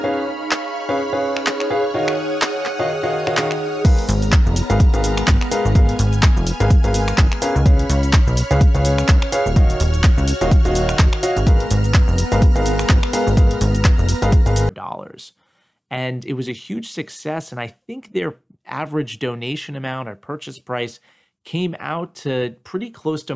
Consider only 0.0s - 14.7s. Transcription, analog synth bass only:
0, 0, Header, 1, 2, 480
1, 0, Start_track
1, 0, Tempo, 476190
1, 38, Time_signature, 4, 2, 24, 8
1, 14809, End_track
2, 0, Start_track
2, 0, Title_t, "Analog synth bass"
2, 0, Program_c, 0, 38
2, 4119, Note_on_c, 0, 32, 99
2, 4433, Note_off_c, 0, 32, 0
2, 4496, Note_on_c, 0, 29, 101
2, 4657, Note_off_c, 0, 29, 0
2, 4736, Note_on_c, 0, 32, 95
2, 4897, Note_off_c, 0, 32, 0
2, 4976, Note_on_c, 0, 32, 87
2, 5271, Note_off_c, 0, 32, 0
2, 5319, Note_on_c, 0, 32, 104
2, 5416, Note_off_c, 0, 32, 0
2, 5696, Note_on_c, 0, 32, 82
2, 5991, Note_off_c, 0, 32, 0
2, 6038, Note_on_c, 0, 32, 99
2, 6352, Note_off_c, 0, 32, 0
2, 6416, Note_on_c, 0, 29, 101
2, 6577, Note_off_c, 0, 29, 0
2, 6656, Note_on_c, 0, 32, 95
2, 6817, Note_off_c, 0, 32, 0
2, 6896, Note_on_c, 0, 32, 84
2, 7191, Note_off_c, 0, 32, 0
2, 7238, Note_on_c, 0, 32, 102
2, 7336, Note_off_c, 0, 32, 0
2, 7616, Note_on_c, 0, 37, 84
2, 7911, Note_off_c, 0, 37, 0
2, 7958, Note_on_c, 0, 37, 101
2, 8272, Note_off_c, 0, 37, 0
2, 8336, Note_on_c, 0, 35, 99
2, 8497, Note_off_c, 0, 35, 0
2, 8576, Note_on_c, 0, 37, 96
2, 8737, Note_off_c, 0, 37, 0
2, 8816, Note_on_c, 0, 37, 85
2, 9111, Note_off_c, 0, 37, 0
2, 9158, Note_on_c, 0, 37, 103
2, 9256, Note_off_c, 0, 37, 0
2, 9536, Note_on_c, 0, 27, 81
2, 9831, Note_off_c, 0, 27, 0
2, 9879, Note_on_c, 0, 27, 101
2, 10193, Note_off_c, 0, 27, 0
2, 10256, Note_on_c, 0, 37, 101
2, 10417, Note_off_c, 0, 37, 0
2, 10496, Note_on_c, 0, 27, 94
2, 10657, Note_off_c, 0, 27, 0
2, 10736, Note_on_c, 0, 27, 84
2, 11031, Note_off_c, 0, 27, 0
2, 11079, Note_on_c, 0, 27, 103
2, 11176, Note_off_c, 0, 27, 0
2, 11456, Note_on_c, 0, 32, 83
2, 11751, Note_off_c, 0, 32, 0
2, 11799, Note_on_c, 0, 32, 99
2, 12113, Note_off_c, 0, 32, 0
2, 12176, Note_on_c, 0, 29, 102
2, 12337, Note_off_c, 0, 29, 0
2, 12416, Note_on_c, 0, 32, 96
2, 12577, Note_off_c, 0, 32, 0
2, 12656, Note_on_c, 0, 32, 85
2, 12951, Note_off_c, 0, 32, 0
2, 12999, Note_on_c, 0, 32, 102
2, 13096, Note_off_c, 0, 32, 0
2, 13376, Note_on_c, 0, 32, 82
2, 13671, Note_off_c, 0, 32, 0
2, 13719, Note_on_c, 0, 32, 102
2, 14033, Note_off_c, 0, 32, 0
2, 14096, Note_on_c, 0, 29, 100
2, 14257, Note_off_c, 0, 29, 0
2, 14335, Note_on_c, 0, 32, 93
2, 14496, Note_off_c, 0, 32, 0
2, 14576, Note_on_c, 0, 32, 86
2, 14809, Note_off_c, 0, 32, 0
2, 14809, End_track
0, 0, End_of_file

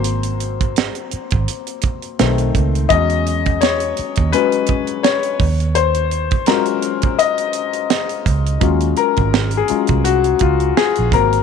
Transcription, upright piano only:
0, 0, Header, 1, 2, 480
1, 0, Start_track
1, 0, Tempo, 714286
1, 30, Time_signature, 4, 2, 24, 8
1, 7680, End_track
2, 0, Start_track
2, 0, Title_t, "Upright piano"
2, 0, Program_c, 0, 0
2, 0, Control_c, 0, 64, 127
2, 0, Note_on_c, 0, 54, 48
2, 0, Note_on_c, 0, 58, 47
2, 0, Note_on_c, 0, 60, 54
2, 122, Note_off_c, 0, 54, 0
2, 125, Note_off_c, 0, 58, 0
2, 126, Note_off_c, 0, 60, 0
2, 1473, Note_on_c, 0, 51, 53
2, 1474, Note_on_c, 0, 57, 47
2, 1477, Control_c, 0, 64, 0
2, 1481, Note_on_c, 0, 60, 55
2, 1578, Control_c, 0, 64, 127
2, 1927, Note_off_c, 0, 51, 0
2, 1928, Note_off_c, 0, 57, 0
2, 1931, Note_off_c, 0, 60, 0
2, 1941, Note_on_c, 0, 75, 101
2, 1949, Note_on_c, 0, 54, 54
2, 1953, Note_on_c, 0, 56, 51
2, 1957, Note_on_c, 0, 61, 60
2, 1960, Control_c, 0, 64, 0
2, 2087, Control_c, 0, 64, 127
2, 2280, Note_off_c, 0, 54, 0
2, 2282, Note_off_c, 0, 56, 0
2, 2285, Note_off_c, 0, 61, 0
2, 2425, Note_on_c, 0, 73, 89
2, 2440, Note_off_c, 0, 75, 0
2, 2906, Note_on_c, 0, 71, 97
2, 2909, Note_on_c, 0, 54, 49
2, 2916, Note_on_c, 0, 61, 58
2, 2918, Note_on_c, 0, 56, 49
2, 2921, Note_off_c, 0, 73, 0
2, 3125, Note_off_c, 0, 54, 0
2, 3129, Note_off_c, 0, 61, 0
2, 3130, Note_off_c, 0, 56, 0
2, 3361, Note_off_c, 0, 71, 0
2, 3383, Note_on_c, 0, 73, 86
2, 3637, Control_c, 0, 64, 0
2, 3735, Note_off_c, 0, 73, 0
2, 3747, Control_c, 0, 64, 127
2, 3864, Note_on_c, 0, 72, 89
2, 4320, Note_off_c, 0, 72, 0
2, 4346, Note_on_c, 0, 54, 52
2, 4347, Note_on_c, 0, 70, 81
2, 4350, Note_on_c, 0, 56, 49
2, 4352, Note_on_c, 0, 61, 48
2, 4355, Note_on_c, 0, 65, 57
2, 4802, Note_off_c, 0, 70, 0
2, 4829, Note_on_c, 0, 75, 91
2, 5041, Note_off_c, 0, 54, 0
2, 5043, Note_off_c, 0, 56, 0
2, 5044, Note_off_c, 0, 61, 0
2, 5046, Note_off_c, 0, 65, 0
2, 5522, Note_off_c, 0, 75, 0
2, 5780, Note_on_c, 0, 54, 50
2, 5783, Note_on_c, 0, 56, 47
2, 5788, Note_on_c, 0, 61, 47
2, 5790, Note_on_c, 0, 65, 54
2, 5797, Control_c, 0, 64, 0
2, 5916, Control_c, 0, 64, 127
2, 6030, Note_on_c, 0, 70, 83
2, 6433, Note_on_c, 0, 68, 76
2, 6442, Note_off_c, 0, 70, 0
2, 6478, Note_off_c, 0, 54, 0
2, 6479, Note_off_c, 0, 56, 0
2, 6482, Note_off_c, 0, 61, 0
2, 6483, Note_off_c, 0, 65, 0
2, 6514, Note_on_c, 0, 54, 43
2, 6516, Note_on_c, 0, 56, 39
2, 6516, Note_on_c, 0, 61, 39
2, 6517, Note_on_c, 0, 65, 49
2, 6728, Note_off_c, 0, 54, 0
2, 6729, Note_off_c, 0, 56, 0
2, 6729, Note_off_c, 0, 61, 0
2, 6730, Note_off_c, 0, 65, 0
2, 6750, Note_on_c, 0, 66, 88
2, 6761, Note_off_c, 0, 68, 0
2, 6997, Note_off_c, 0, 66, 0
2, 6998, Note_on_c, 0, 65, 75
2, 7238, Note_on_c, 0, 68, 92
2, 7241, Note_off_c, 0, 65, 0
2, 7474, Note_on_c, 0, 54, 51
2, 7478, Control_c, 0, 64, 0
2, 7481, Note_off_c, 0, 68, 0
2, 7481, Note_on_c, 0, 58, 43
2, 7483, Note_on_c, 0, 70, 90
2, 7485, Note_on_c, 0, 60, 53
2, 7608, Control_c, 0, 64, 127
2, 7680, Note_off_c, 0, 54, 0
2, 7680, Note_off_c, 0, 58, 0
2, 7680, Note_off_c, 0, 60, 0
2, 7680, Note_off_c, 0, 70, 0
2, 7680, End_track
0, 0, End_of_file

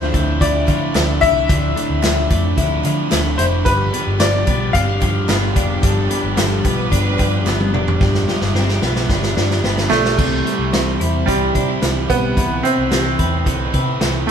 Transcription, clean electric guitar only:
0, 0, Header, 1, 2, 480
1, 0, Start_track
1, 0, Tempo, 543971
1, 1318, Time_signature, 4, 2, 24, 8
1, 12624, End_track
2, 0, Start_track
2, 0, Title_t, "Clean electric guitar"
2, 0, Program_c, 0, 27
2, 0, Note_on_c, 0, 50, 89
2, 0, Note_on_c, 0, 53, 60
2, 0, Note_on_c, 0, 57, 59
2, 112, Note_off_c, 0, 57, 0
2, 122, Note_on_c, 0, 57, 64
2, 360, Note_on_c, 0, 64, 70
2, 597, Note_off_c, 0, 53, 0
2, 600, Note_on_c, 0, 53, 57
2, 830, Note_off_c, 0, 57, 0
2, 841, Note_on_c, 0, 57, 60
2, 1068, Note_off_c, 0, 64, 0
2, 1078, Note_on_c, 0, 64, 65
2, 1314, Note_off_c, 0, 50, 0
2, 1318, Note_on_c, 0, 50, 92
2, 1546, Note_off_c, 0, 57, 0
2, 1556, Note_on_c, 0, 57, 60
2, 1791, Note_off_c, 0, 53, 0
2, 1795, Note_on_c, 0, 53, 61
2, 2024, Note_off_c, 0, 57, 0
2, 2035, Note_on_c, 0, 57, 62
2, 2265, Note_off_c, 0, 64, 0
2, 2276, Note_on_c, 0, 64, 73
2, 2511, Note_off_c, 0, 53, 0
2, 2514, Note_on_c, 0, 53, 64
2, 2742, Note_off_c, 0, 57, 0
2, 2753, Note_on_c, 0, 57, 66
2, 2981, Note_off_c, 0, 64, 0
2, 2992, Note_on_c, 0, 64, 65
2, 3229, Note_on_c, 0, 43, 82
2, 3279, Note_off_c, 0, 57, 0
2, 3279, Note_off_c, 0, 64, 0
2, 3471, Note_on_c, 0, 59, 64
2, 3497, Note_off_c, 0, 53, 0
2, 3710, Note_on_c, 0, 53, 64
2, 3945, Note_off_c, 0, 59, 0
2, 3948, Note_on_c, 0, 59, 60
2, 4189, Note_on_c, 0, 60, 71
2, 4215, Note_off_c, 0, 50, 0
2, 4309, Note_off_c, 0, 60, 0
2, 4309, Note_on_c, 0, 62, 63
2, 4425, Note_off_c, 0, 53, 0
2, 4428, Note_on_c, 0, 53, 61
2, 4667, Note_off_c, 0, 59, 0
2, 4670, Note_on_c, 0, 59, 59
2, 4896, Note_off_c, 0, 62, 0
2, 4907, Note_on_c, 0, 62, 65
2, 5136, Note_off_c, 0, 43, 0
2, 5147, Note_on_c, 0, 43, 86
2, 5381, Note_off_c, 0, 59, 0
2, 5385, Note_on_c, 0, 59, 61
2, 5622, Note_off_c, 0, 53, 0
2, 5626, Note_on_c, 0, 53, 65
2, 5865, Note_off_c, 0, 59, 0
2, 5868, Note_on_c, 0, 59, 57
2, 6100, Note_off_c, 0, 62, 0
2, 6103, Note_on_c, 0, 62, 70
2, 6343, Note_off_c, 0, 53, 0
2, 6346, Note_on_c, 0, 53, 63
2, 6582, Note_off_c, 0, 59, 0
2, 6586, Note_on_c, 0, 59, 59
2, 6823, Note_off_c, 0, 62, 0
2, 6827, Note_on_c, 0, 62, 61
2, 7054, Note_off_c, 0, 43, 0
2, 7065, Note_on_c, 0, 43, 75
2, 7302, Note_off_c, 0, 53, 0
2, 7305, Note_on_c, 0, 53, 59
2, 7332, Note_off_c, 0, 59, 0
2, 7544, Note_off_c, 0, 62, 0
2, 7548, Note_on_c, 0, 60, 67
2, 7669, Note_off_c, 0, 60, 0
2, 7669, Note_on_c, 0, 62, 56
2, 7789, Note_on_c, 0, 59, 55
2, 8026, Note_on_c, 0, 50, 67
2, 8254, Note_off_c, 0, 62, 0
2, 8264, Note_on_c, 0, 62, 60
2, 8496, Note_off_c, 0, 59, 0
2, 8506, Note_on_c, 0, 59, 60
2, 8733, Note_off_c, 0, 62, 0
2, 8744, Note_on_c, 0, 62, 62
2, 8980, Note_off_c, 0, 50, 0
2, 8984, Note_on_c, 0, 48, 82
2, 8990, Note_off_c, 0, 43, 0
2, 9035, Note_off_c, 0, 62, 0
2, 9037, Note_off_c, 0, 59, 0
2, 9038, Note_off_c, 0, 53, 0
2, 9224, Note_on_c, 0, 55, 52
2, 9466, Note_on_c, 0, 60, 59
2, 9704, Note_on_c, 0, 64, 62
2, 9945, Note_off_c, 0, 60, 0
2, 9948, Note_on_c, 0, 60, 61
2, 10189, Note_off_c, 0, 64, 0
2, 10193, Note_on_c, 0, 62, 61
2, 10312, Note_off_c, 0, 62, 0
2, 10312, Note_on_c, 0, 64, 54
2, 10665, Note_off_c, 0, 55, 0
2, 10676, Note_on_c, 0, 55, 54
2, 10906, Note_off_c, 0, 48, 0
2, 10917, Note_on_c, 0, 48, 81
2, 10964, Note_off_c, 0, 64, 0
2, 10965, Note_off_c, 0, 55, 0
2, 11156, Note_off_c, 0, 60, 0
2, 11159, Note_on_c, 0, 64, 53
2, 11398, Note_on_c, 0, 67, 58
2, 11519, Note_off_c, 0, 67, 0
2, 11519, Note_on_c, 0, 69, 49
2, 11639, Note_on_c, 0, 71, 60
2, 11873, Note_off_c, 0, 69, 0
2, 11884, Note_on_c, 0, 69, 61
2, 12120, Note_off_c, 0, 71, 0
2, 12123, Note_on_c, 0, 71, 65
2, 12353, Note_off_c, 0, 69, 0
2, 12364, Note_on_c, 0, 69, 57
2, 12600, Note_off_c, 0, 64, 0
2, 12624, Note_off_c, 0, 48, 0
2, 12624, Note_off_c, 0, 69, 0
2, 12624, Note_off_c, 0, 71, 0
2, 12624, End_track
0, 0, End_of_file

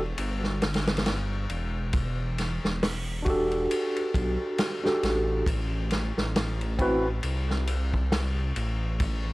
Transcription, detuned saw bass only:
0, 0, Header, 1, 2, 480
1, 0, Start_track
1, 0, Tempo, 882353
1, 1056, Time_signature, 4, 2, 24, 8
1, 5076, End_track
2, 0, Start_track
2, 0, Title_t, "Detuned saw bass"
2, 0, Program_c, 0, 39
2, 0, Note_on_c, 0, 28, 85
2, 77, Note_off_c, 0, 28, 0
2, 97, Note_on_c, 0, 31, 89
2, 797, Note_off_c, 0, 31, 0
2, 816, Note_on_c, 0, 28, 96
2, 1409, Note_off_c, 0, 28, 0
2, 1436, Note_on_c, 0, 28, 85
2, 1997, Note_off_c, 0, 28, 0
2, 2256, Note_on_c, 0, 35, 90
2, 2379, Note_off_c, 0, 35, 0
2, 2737, Note_on_c, 0, 33, 97
2, 2953, Note_off_c, 0, 33, 0
2, 2974, Note_on_c, 0, 33, 89
2, 3328, Note_off_c, 0, 33, 0
2, 3358, Note_on_c, 0, 33, 84
2, 3918, Note_off_c, 0, 33, 0
2, 3936, Note_on_c, 0, 36, 84
2, 4637, Note_off_c, 0, 36, 0
2, 4659, Note_on_c, 0, 33, 99
2, 5076, Note_off_c, 0, 33, 0
2, 5076, End_track
0, 0, End_of_file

